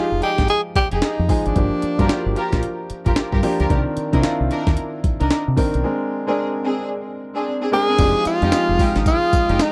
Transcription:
Already playing: grand piano F3 G#3 D#4 G4 G#4, tenor saxophone F4
0.12 fingered electric bass F1
0.21 string section D#4 G4 G#4, tenor saxophone G4, closed hi-hat
0.38 fingered electric bass G#1, kick, snare, closed hi-hat
0.48 tenor saxophone G#4, closed hi-hat
0.76 tenor saxophone G4, muted fingered electric bass stroke, kick, closed hi-hat
0.92 fingered electric bass F1, string section D#4 G4 G#4, closed hi-hat
1.02 tenor saxophone D#4, snare, closed hi-hat
1.19 fingered electric bass F2
1.29 grand piano F3 G#3 D#4 G#4, kick, open hi-hat
1.46 fingered electric bass G#1, tenor saxophone D4, closed hi-hat
1.56 fingered electric bass G1, grand piano F3 A#3 D4 G4, kick, closed hi-hat
1.82 muted fingered electric bass stroke, closed hi-hat
1.99 fingered electric bass G2, grand piano F3 A#3 D4 F#4, string section F4 G4 A#4, kick, closed hi-hat
2.06 grand piano G4, snare, closed hi-hat
2.10 muted fingered electric bass stroke
2.26 fingered electric bass G1
2.36 string section F4 G4 A#4, closed hi-hat
2.52 fingered electric bass A#1, kick, snare, closed hi-hat
2.63 closed hi-hat
2.90 muted fingered electric bass stroke, closed hi-hat
3.06 fingered electric bass G1, string section F4 G4 A#4, kick, closed hi-hat
3.16 snare, closed hi-hat
3.32 fingered electric bass G2, string section F4 G4 A#4, kick
3.43 grand piano F3 A#3 D4 G4, open hi-hat
3.59 fingered electric bass C#2, string section F4 G4 A#4, closed hi-hat
3.70 fingered electric bass C2, grand piano D#3 C4 D4 A#4, kick, closed hi-hat
3.97 muted fingered electric bass stroke, closed hi-hat
4.13 fingered electric bass C3, grand piano D#3 C4 D4 E4, string section D4 D#4 A#4, kick, closed hi-hat
4.20 grand piano F4, snare, closed hi-hat
4.24 muted fingered electric bass stroke
4.40 fingered electric bass C2
4.50 string section D4 D#4 A#4, closed hi-hat
4.67 fingered electric bass D#2, kick, snare, closed hi-hat
4.77 closed hi-hat
5.04 muted fingered electric bass stroke, kick, closed hi-hat
5.20 fingered electric bass C2, string section D4 D#4 A#4, closed hi-hat
5.31 snare, closed hi-hat
5.48 fingered electric bass C3
5.57 grand piano D#3 C4 D4 A#4, kick, open hi-hat
5.74 fingered electric bass B1, closed hi-hat
5.84 grand piano G#3 C4 D4 A#4
6.27 grand piano G#3 C4 D4 A#4, string section C4 D4 G#4
6.64 string section C4 D4 G#4
7.35 string section C4 D4 G#4
7.61 string section C4 D4 G#4
7.72 grand piano G#3 C4 D4 A#4, tenor saxophone G#4
7.88 string section C4 D4 G#4
7.98 fingered electric bass F1, grand piano F3 G#3 C4 D#4 G4, analog synth pad G#3 F5 G5 D#6, kick, closed hi-hat, crash, tambourine
8.25 tenor saxophone F4, muted fingered electric bass stroke, closed hi-hat, tambourine
8.41 fingered electric bass F2, grand piano F3 G#3 C4 D#4 G4, string section G#3 D#4 G4, closed hi-hat
8.52 muted fingered electric bass stroke, snare, closed hi-hat, tambourine
8.69 fingered electric bass F1
8.79 string section G#3 D#4 G4, kick, open hi-hat, tambourine
8.96 fingered electric bass G#1, snare, closed hi-hat
9.06 tenor saxophone F4, kick, closed hi-hat, tambourine
9.33 muted fingered electric bass stroke, kick, closed hi-hat, tambourine
9.49 fingered electric bass F1, string section G#3 D#4 G4, closed hi-hat
9.59 tenor saxophone D#4, snare, closed hi-hat, tambourine

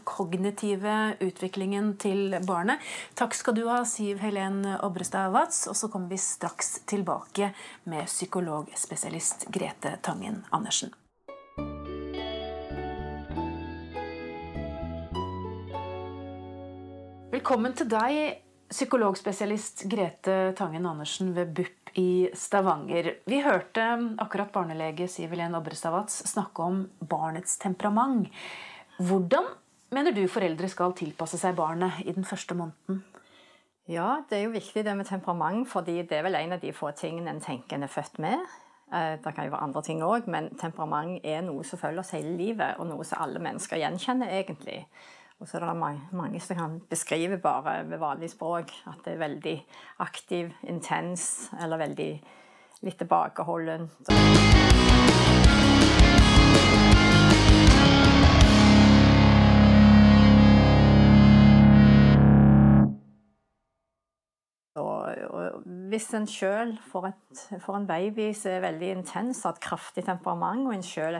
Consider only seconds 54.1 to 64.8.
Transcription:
Already playing: lead electric guitar G#4
54.15 picked electric bass G#1, overdriven electric guitar G#2 D#3 G#3, crash
54.33 picked electric bass G#1, overdriven electric guitar G#2 D#3 G#3, lead electric guitar G#4, snare, crash
54.52 overdriven electric guitar G#2 D#3 G#3, lead electric guitar F#4, kick, crash
54.70 picked electric bass B1, overdriven electric guitar B2 F#3 B3, kick, crash
54.89 picked electric bass B1, overdriven electric guitar B2 F#3 B3, kick, crash
55.07 picked electric bass B1, overdriven electric guitar B2 F#3 B3, lead electric guitar D#4, snare, crash
55.25 picked electric bass B1, overdriven electric guitar B2 F#3 B3, crash
55.43 picked electric bass C#1, overdriven electric guitar C#2 G#2 C#3, lead electric guitar C#4, kick, crash
55.62 picked electric bass C#1, overdriven electric guitar C#2 G#2 C#3, crash
55.80 picked electric bass C#1, overdriven electric guitar C#2 G#2 C#3, snare, crash
55.99 picked electric bass C#1, overdriven electric guitar C#2 G#2 C#3, lead electric guitar F4, kick, crash
56.17 picked electric bass C#1, overdriven electric guitar C#2 G#2 C#3, lead electric guitar G#4, kick, crash
56.36 picked electric bass C#1, overdriven electric guitar C#2 G#2 C#3, kick, crash
56.54 picked electric bass F#1, overdriven electric guitar C#2 G#2 C#3, snare, crash
56.60 lead electric guitar G#4
56.74 picked electric bass G#1, overdriven electric guitar G#2 D#3 G#3, crash
56.91 picked electric bass G#1, overdriven electric guitar G#2 D#3 G#3, lead electric guitar F4, kick, crash
57.12 picked electric bass G#1, overdriven electric guitar G#2 D#3 G#3, crash
57.30 picked electric bass G#1, overdriven electric guitar G#2 D#3 G#3, lead electric guitar D#4, snare, crash
57.48 overdriven electric guitar G#2 D#3 G#3, kick, crash
57.67 picked electric bass C#1, overdriven electric guitar C#2 G#2 C#3, lead electric guitar C#4, kick, snare
57.84 picked electric bass C#1, overdriven electric guitar C#2 G#2 C#3, high tom
58.03 picked electric bass C#1, overdriven electric guitar C#2 G#2 C#3, mid tom
58.22 picked electric bass C#1, overdriven electric guitar C#2 G#2 C#3, floor tom
58.40 picked electric bass C#1, overdriven electric guitar C#2 G#2 C#3, lead electric guitar G#3, kick, crash

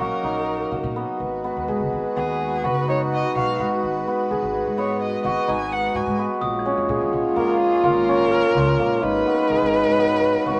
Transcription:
Already playing: string section F#3 C#4 D#4, hammered dulcimer A#3 C#4
0.00 hammered dulcimer F#4, violin A#4
0.23 upright bass A#1, hammered dulcimer D#4
0.71 upright bass A#2, hammered dulcimer F#4
0.83 upright bass A#2
0.96 hammered dulcimer B3
1.19 upright bass G#1, string section G#3 F#4 B4, french horn F#4
1.44 hammered dulcimer B3
1.56 upright bass D#2
1.68 upright bass G#2, hammered dulcimer G#4
1.80 upright bass F#1
1.92 upright bass G#1
2.16 upright bass D#2, hammered dulcimer B3, violin G#4
2.64 upright bass F#1, hammered dulcimer F#4, violin B4
2.88 hammered dulcimer D#4, violin C#5
3.14 violin D#5
3.35 upright bass B1, hammered dulcimer F#4, violin F5
3.58 upright bass G#2, hammered dulcimer B3
3.83 upright bass G#1
4.07 hammered dulcimer B3
4.31 upright bass G#1, hammered dulcimer G#4
4.42 upright bass G#1
4.66 upright bass G#2
4.78 hammered dulcimer B3, violin C#5
5.02 violin D#5
5.24 upright bass G#1, hammered dulcimer F#4, violin D#5
5.48 upright bass G#1, hammered dulcimer D#4, violin G#5
5.72 violin F#5
5.94 upright bass G#2, hammered dulcimer F#4, violin G#5
6.06 upright bass G#2
6.18 hammered dulcimer B3
6.41 upright bass A#1, string section A#3 C#4, french horn F4, glockenspiel D#6
6.59 glockenspiel G#6
6.65 hammered dulcimer C#4
6.77 upright bass F2
6.89 upright bass A#2, hammered dulcimer G#4
7.01 upright bass G#1
7.13 upright bass A#1
7.36 upright bass F2, hammered dulcimer A#3, violin A#4
7.60 violin G#4
7.83 upright bass G#1, hammered dulcimer F4, violin A#4
8.08 hammered dulcimer C#4
8.31 glockenspiel F6
8.55 upright bass C#2, hammered dulcimer F4
8.78 upright bass A#2, hammered dulcimer A#3
9.02 upright bass G#1, french horn D#4, string section F#4 B4, violin B4
9.27 hammered dulcimer B3
9.50 upright bass G#1, hammered dulcimer G#4
9.62 upright bass G#1
9.86 upright bass G#2
9.98 hammered dulcimer B3
10.46 upright bass G#1, hammered dulcimer F#4

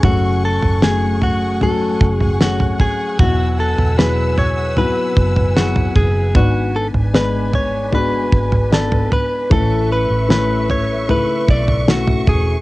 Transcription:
Already playing: string section C#6
0.03 fingered electric bass F#1, upright piano C#3 F#3 A3 C#4 A4, string section A3 F#5 G#5, clean electric guitar F#4, kick, floor tom
0.45 clean electric guitar A4
0.63 fingered electric bass F#1, floor tom
0.83 upright piano F#3 A3 C#4 G#4, clean electric guitar G#4, snare
1.22 clean electric guitar F#4, floor tom
1.61 upright piano F#3 A3 C#4 F#4, clean electric guitar A4, floor tom
2.01 fingered electric bass F#1, kick
2.14 clean electric guitar G#4
2.21 floor tom
2.40 upright piano F#3 A3 C#4 G#4, clean electric guitar F#4, snare
2.60 floor tom
2.80 clean electric guitar G#4, kick, floor tom
3.19 fingered electric bass E1, upright piano B2 F#3 B3 E4 F#4, clean electric guitar F#4, string section B4 E6, kick, floor tom
3.60 clean electric guitar A4
3.78 fingered electric bass E1, floor tom
3.98 upright piano F#3 B3 E4 G#4, clean electric guitar B4, snare
4.38 clean electric guitar C#5, floor tom
4.77 upright piano F#3 B3 E4 F#4, clean electric guitar B4, floor tom
5.17 fingered electric bass F#1, kick
5.36 floor tom
5.56 upright piano F#3 B3 E4 G#4, clean electric guitar F#4, snare
5.76 floor tom
5.96 fingered electric bass F#1, clean electric guitar G#4, kick, floor tom
6.35 fingered electric bass G#1, upright piano G#2 B3 D4 B4, string section D4 B4 G#5, clean electric guitar F#4, kick, floor tom
6.76 clean electric guitar A4
6.94 fingered electric bass G#1, floor tom
7.13 upright piano G#3 B3 D4 B4, clean electric guitar B4, snare
7.53 clean electric guitar C#5, floor tom
7.92 upright piano G#3 B3 D4 F#4, clean electric guitar B4, floor tom
8.32 fingered electric bass G#1, kick
8.52 floor tom
8.71 upright piano B3 D4 D5, clean electric guitar A4, snare
8.92 floor tom
9.12 clean electric guitar B4, floor tom
9.50 fingered electric bass A1, upright piano A2 E3 A3 C#4 E4 B4, clean electric guitar A4, string section E5 C#6, kick, floor tom
9.92 clean electric guitar B4
10.10 fingered electric bass A1
10.29 upright piano A3 C#4 E4 B4, clean electric guitar B4, snare
10.70 clean electric guitar C#5, floor tom
11.08 upright piano C#3 A3 E4 B4, clean electric guitar B4, floor tom
11.48 fingered electric bass B1, clean electric guitar D5, kick
11.68 floor tom
11.88 upright piano A3 C#4 E4 F#4, clean electric guitar F#4, snare
12.07 floor tom
12.27 fingered electric bass E1, clean electric guitar G#4, kick, floor tom

